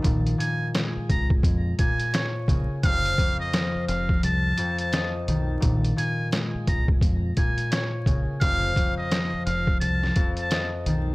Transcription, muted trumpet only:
X:1
M:4/4
L:1/16
Q:"Swing 16ths" 1/4=86
K:Bbm
V:1 name="Muted trumpet"
z2 a2 z2 b z3 a3 z3 | f3 e3 f2 =a3 a2 z3 | z2 a2 z2 b z3 a3 z3 | f3 e3 f2 =a3 a2 z3 |]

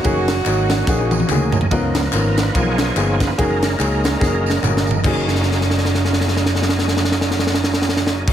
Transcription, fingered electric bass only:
X:1
M:4/4
L:1/8
Q:"Swing" 1/4=144
K:F#
V:1 name="Fingered electric bass" clef=bass
F,,,2 G,,,2 A,,,2 =D,,2 | C,,2 G,,,2 B,,,2 =G,,,2 | F,,,2 C,,2 F,,,2 =G,,,2 | F,,,8- |
F,,,8 |]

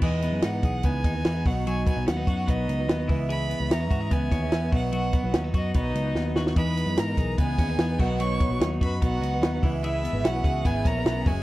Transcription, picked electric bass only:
X:1
M:4/4
L:1/16
Q:1/4=147
K:B
V:1 name="Picked electric bass" clef=bass
E,,3 F,, G,,2 B,,,2 C,,2 D,,2 E,,2 B,,,2- | B,,,3 B,,, D,,2 F,,2 B,,,2 C,,2 D,,2 C,,2- | C,,3 C,, E,,2 G,,2 C,,2 D,,2 E,,2 B,,,2- | B,,,3 B,,, D,,2 F,,2 B,,,2 C,,2 D,,2 D,,2 |
E,,3 F,, G,,2 B,,,2 C,,2 D,,2 E,,2 B,,,2- | B,,,3 B,,, D,,2 F,,2 B,,,2 C,,2 D,,2 C,,2- | C,,3 G,,, B,,,2 C,,2 G,,,2 A,,,2 B,,,2 F,,,2 |]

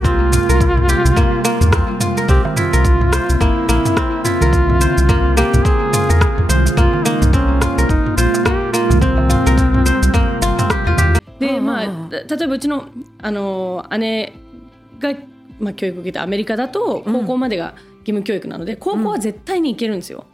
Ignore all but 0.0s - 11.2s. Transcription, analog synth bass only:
X:1
M:4/4
L:1/16
Q:"Swing 16ths" 1/4=107
K:none
V:1 name="Analog synth bass" clef=bass
C,,2 z C,,3 z C,, z3 E,, E,, z3 | C,, z2 C,,3 z C,, G,,, z _B,,, z4 C,,- | C,,2 z C,,3 z C,, z3 E,, z F,, C,, z | C,, z2 C,,3 z C,, G,,, z _B,,, z4 C,,- |
C,,2 z C,,3 z C,, z2 G,,, z2 E,, E,, z |]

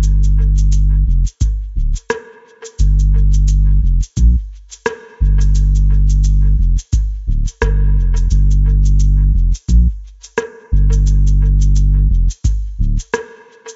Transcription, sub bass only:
X:1
M:4/4
L:1/8
Q:"Swing 16ths" 1/4=87
K:Gm
V:1 name="Sub bass" clef=bass
G,,,3 F,,, z D,,, z2 | G,,,3 F,,, B,,, z2 G,,,- | G,,,3 F,,, z D,,, G,,, F,,, | G,,,3 F,,, B,,, z2 G,,,- |
G,,,3 F,,, z D,,, z2 |]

